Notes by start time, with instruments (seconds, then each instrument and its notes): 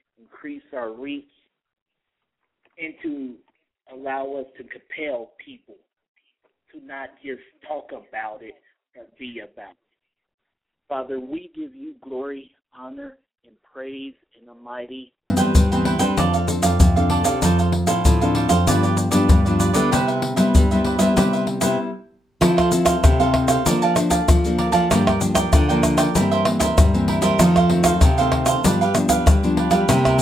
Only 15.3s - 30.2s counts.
Already playing: nylon-string guitar G2 E3 B3 C4
15.37 nylon-string guitar G3, cavaquinho B4 C5 G5, pandeiro, shaker
15.55 nylon-string guitar G2 G3, pandeiro, shaker, surdo
15.72 nylon-string guitar E3 B3 C4, cavaquinho B4 C5 G5, pandeiro, shaker
15.85 cavaquinho E4 B4 C5 G5, pandeiro
15.99 nylon-string guitar G3 C4 D4 A4, cavaquinho B4 C5 G5, pandeiro, shaker
16.17 nylon-string guitar F2 F3, cavaquinho D4 A4 D5 F5, pandeiro, shaker, surdo
16.34 cavaquinho A4 D5 F5, pandeiro, shaker
16.47 nylon-string guitar C4 D4 A4, muted cavaquinho stroke, pandeiro, shaker
16.62 nylon-string guitar F2, cavaquinho A4 D5 F5, pandeiro, shaker
16.80 nylon-string guitar F2 C3, pandeiro, shaker, surdo
16.96 nylon-string guitar C4 D4 A4, cavaquinho A4 D5 F5, pandeiro, shaker
17.10 cavaquinho D4 A4 D5 F5, pandeiro
17.24 nylon-string guitar C3 C4 D4 A4, cavaquinho A4 D5 F5, pandeiro, shaker
17.42 nylon-string guitar F2 F3, cavaquinho D4 A4 C5 F5, pandeiro, shaker, surdo
17.59 cavaquinho A4 C5 F5, pandeiro, shaker
17.72 muted cavaquinho stroke, pandeiro
17.87 nylon-string guitar A2 C4 D4 A4, cavaquinho A4 C5 F5, pandeiro, shaker
18.05 nylon-string guitar A2 F3, pandeiro, shaker, surdo
18.21 nylon-string guitar C4 D4 A4, cavaquinho A4 C5 F5, pandeiro, shaker
18.35 cavaquinho D4 A4 C5 F5, pandeiro
18.49 nylon-string guitar F2, cavaquinho A4 C5 F5, pandeiro, shaker
18.67 nylon-string guitar G2 F3 B3 D4, cavaquinho F4 G4 B4 D5, pandeiro, shaker, surdo
18.83 cavaquinho G4 B4 D5, pandeiro, shaker
18.97 muted cavaquinho stroke, pandeiro, shaker
19.11 nylon-string guitar G2 F3 B3 D4, cavaquinho G4 B4 D5, pandeiro, shaker
19.29 nylon-string guitar G2 D3, pandeiro, shaker, surdo
19.45 nylon-string guitar F3 B3 D4, cavaquinho G4 B4 D5, pandeiro, shaker
19.59 cavaquinho F4 G4 B4 D5, pandeiro, shaker
19.73 nylon-string guitar D3 G3 B3 E4, cavaquinho G4 B4 D5, pandeiro, shaker
19.91 nylon-string guitar C3, cavaquinho G4 B4 C5 E5, pandeiro, shaker, surdo
20.08 cavaquinho B4 C5 E5, pandeiro, shaker
20.22 muted cavaquinho stroke, pandeiro
20.36 nylon-string guitar G3 B3 E4, cavaquinho B4 C5 E5, pandeiro, shaker
20.55 nylon-string guitar G2 G3, pandeiro, shaker, surdo
20.71 nylon-string guitar G3 B3 E4, cavaquinho B4 C5 E5, pandeiro, shaker
20.84 cavaquinho G4 B4 C5 E5, pandeiro
20.99 nylon-string guitar G3 B3 E4, cavaquinho B4 C5 E5, pandeiro, shaker
21.16 nylon-string guitar C3 G3 B3 E4, cavaquinho G4 B4 C5 E5, pandeiro, shaker, surdo
21.33 cavaquinho B4 C5 E5, pandeiro, shaker
21.47 muted cavaquinho stroke, pandeiro
21.61 nylon-string guitar C3 G3 B3 E4, cavaquinho B4 C5 E5, pandeiro, shaker
22.41 nylon-string guitar F3 C4 E4 A4, cavaquinho E4 A4 C5 F5, pandeiro, tamborim, shaker, surdo
22.57 cavaquinho A4 C5 F5, pandeiro, tamborim, shaker, surdo
22.71 nylon-string guitar C4 E4 A4, muted cavaquinho stroke, pandeiro, shaker
22.85 cavaquinho A4 C5 F5, pandeiro, tamborim, shaker, surdo
23.03 nylon-string guitar C3, cavaquinho E4 A4 C5 F5, pandeiro, tamborim, shaker, surdo
23.20 nylon-string guitar C4 E4 A4, cavaquinho A4 C5 F5, pandeiro, shaker
23.34 pandeiro, tamborim, surdo
23.48 cavaquinho A4 C5 F5, pandeiro, tamborim, shaker
23.66 nylon-string guitar F3 A#3 D4 A4, cavaquinho A#4 D5 F5 A5, pandeiro, shaker, surdo
23.82 cavaquinho D5 F5 A5, pandeiro, shaker
23.96 nylon-string guitar A#3 D4 A4, muted cavaquinho stroke, pandeiro, tamborim, shaker
24.10 cavaquinho D5 F5 A5, pandeiro, shaker, surdo
24.28 nylon-string guitar F3, pandeiro, tamborim, shaker, surdo
24.45 nylon-string guitar A#3 D4 A4, pandeiro, shaker
24.58 cavaquinho A#4 D5 F5 A5, pandeiro
24.72 nylon-string guitar F3, cavaquinho D5 F5 A5, pandeiro, shaker
24.90 nylon-string guitar G2 F3 G3 A#3 D4, cavaquinho F4 A#4 D5 G5, pandeiro, tamborim, shaker, surdo
25.07 cavaquinho A#4 D5 G5, pandeiro, tamborim, shaker, surdo
25.20 nylon-string guitar F3 A#3 D4, muted cavaquinho stroke, pandeiro, shaker
25.35 cavaquinho A#4 D5 G5, pandeiro, tamborim, shaker, surdo
25.52 nylon-string guitar D3, cavaquinho F4 A#4 D5 G5, pandeiro, tamborim, shaker, surdo
25.69 nylon-string guitar F3 A#3 D4, cavaquinho A#4 D5 G5, pandeiro, shaker
25.83 pandeiro, tamborim, shaker, surdo
25.97 cavaquinho A#4 D5 G5, pandeiro, tamborim, shaker
26.15 nylon-string guitar G2 E3 G3 A#3 C4, cavaquinho E4 A#4 C5 E5, pandeiro, shaker, surdo
26.31 cavaquinho A#4 C5 E5, pandeiro, shaker
26.45 nylon-string guitar E3 A#3 C4, muted cavaquinho stroke, pandeiro, tamborim
26.59 cavaquinho A#4 C5 E5, pandeiro, shaker, surdo
26.78 nylon-string guitar G2 G3, pandeiro, tamborim, shaker, surdo
26.94 nylon-string guitar E3 A#3 C4, pandeiro, shaker
27.08 cavaquinho E4 A#4 C5 E5, pandeiro, surdo
27.22 nylon-string guitar G3, cavaquinho A#4 C5 E5, pandeiro, shaker
27.39 nylon-string guitar F2 D#3 F3 A3 C4, cavaquinho D#4 A4 C5 F5, pandeiro, tamborim, shaker, surdo
27.56 cavaquinho A4 C5 F5, pandeiro, tamborim, shaker, surdo
27.69 nylon-string guitar D#3 A3 C4, muted cavaquinho stroke, pandeiro
27.84 cavaquinho A4 C5 F5, pandeiro, tamborim, shaker, surdo
28.01 nylon-string guitar C3, cavaquinho D#4 A4 C5 F5, pandeiro, tamborim, shaker, surdo
28.18 nylon-string guitar D#3 A3 C4, cavaquinho A4 C5 F5, pandeiro, shaker
28.32 pandeiro, tamborim, surdo
28.46 cavaquinho A4 C5 F5, pandeiro, tamborim, shaker
28.64 nylon-string guitar G2 F3 G3 B3 D4, cavaquinho D4 G4 B4 F5, pandeiro, shaker, surdo
28.81 cavaquinho G4 B4 F5, pandeiro, shaker
28.94 nylon-string guitar F3 B3 D4, muted cavaquinho stroke, pandeiro, tamborim, shaker
29.09 cavaquinho G4 B4 F5, pandeiro, shaker, surdo
29.26 nylon-string guitar D3 G3, pandeiro, tamborim, shaker, surdo
29.43 nylon-string guitar F3 B3 D4, pandeiro, shaker
29.57 cavaquinho D4 G4 B4 F5, pandeiro
29.71 nylon-string guitar G3, cavaquinho G4 B4 F5, pandeiro, shaker
29.88 nylon-string guitar C3 G3 A#3 E4, cavaquinho E4 A#4 C5 E5, pandeiro, tamborim, shaker, surdo
30.05 cavaquinho A#4 C5 E5, pandeiro, tamborim, shaker, surdo
30.19 muted cavaquinho stroke, pandeiro, shaker